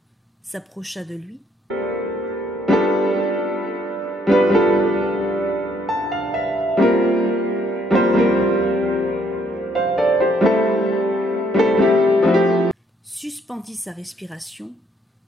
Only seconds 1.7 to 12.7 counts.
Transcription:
grand piano
Already playing: G3 A#3 C4 F4 A4
2.68 G3 B3 D4 F4
2.73 A4
4.27 G3 B3 D4 F4
4.32 B4
4.50 G3 B3 D4 F4
4.55 A4
5.89 A5
6.12 F5
6.34 E5
6.77 G3 A#3 C4 F4
6.82 A#4
7.91 G3 A#3 C4 F4
7.95 C5
8.13 G3 A#3 C4 F4
8.18 A#4
9.75 C5 F5
9.98 A4 D5
10.20 G4 C5
10.41 G3 A3 C4 E4
10.46 A4
11.54 G3 A3 C4 E4
11.59 A4
11.77 G3 A3 C4 E4
11.82 G4
12.23 F3 A3 C4 E4
12.28 F#4
12.34 G4

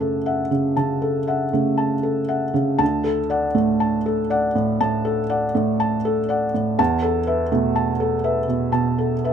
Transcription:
felt piano
Already playing: F#2 C#3 A3 E5 F#5 A5
0.00 A4
0.26 E5 F#5
0.51 C#3
0.77 C#3 A5
1.02 A4
1.27 E5 F#5
1.53 C#3 A3
1.78 A5
2.03 A4
2.28 E5 F#5
2.54 C#3
2.78 D2 A5
3.04 A4
3.30 D5 F#5
3.55 A2 A3
3.80 A5
4.06 A4
4.30 D5 F#5
4.55 A2
4.81 A2 A5
5.05 A4
5.30 D5 F#5
5.55 A2 A3
5.80 A5
6.05 A4
6.29 D5 F#5
6.54 A2
6.79 E2 A5
7.03 A4
7.27 B4 E5
7.52 B2 A3
7.76 A5
8.00 A4
8.24 B4 E5
8.48 B2
8.72 B2 A5
8.98 A4
9.24 B4 E5

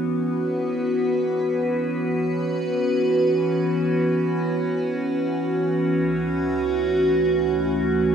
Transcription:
ambient pad
Already playing: E3 B3 C#4 F#4 B4 C#5
5.90 C#2
6.72 A3
8.05 C#5

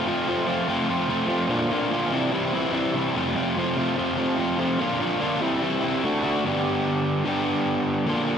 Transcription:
overdriven electric guitar
0.07 F3 A3 C4 F4
0.28 F3 A3 C4 F4
0.47 F3 A3 C4 F4
0.68 F3 A3 C4 F4
0.88 F3 A3 C4 F4
1.09 F3 A3 C4 F4
1.27 F3 A3 C4 F4
1.49 A#2 D3 A#3 D4 F4
1.71 A#2 D3 A#3 D4 F4
1.91 A#2 D3 A#3 D4 F4
2.12 C3 E3 G3 C4 E4
2.32 C3 E3 G3 C4 E4
2.53 C3 E3 G3 C4 E4
2.73 C3 E3 G3 C4 E4
2.95 C3 E3 G3 C4 E4
3.15 F2 C3 F3 A3 C4 F4
3.35 F2 C3 F3 A3 C4 F4
3.56 F2 C3 F3 A3 C4 F4
3.76 F2 C3 F3 A3 C4 F4
3.97 F2 C3 F3 A3 C4 F4
4.17 F2 C3 F3 A3 C4 F4
4.37 F2 C3 F3 A3 C4 F4
4.57 F2 C3 F3 A3 C4 F4
4.79 A#2 D3 A#3 D4 F4
5.00 A#2 D3 A#3 D4 F4
5.20 A#2 D3 A#3 D4 F4
5.41 C3 E3 G3 C4 E4
5.62 C3 E3 G3 C4 E4
5.82 C3 E3 G3 C4 E4
6.04 D3 A3 D4 F#4
6.23 D3 A3 D4 F#4
6.44 G2 D3 G3 B3 D4 G4
7.24 G2 D3 G3 B3 D4 G4
8.07 A#2 D3 A#3 D4 F4

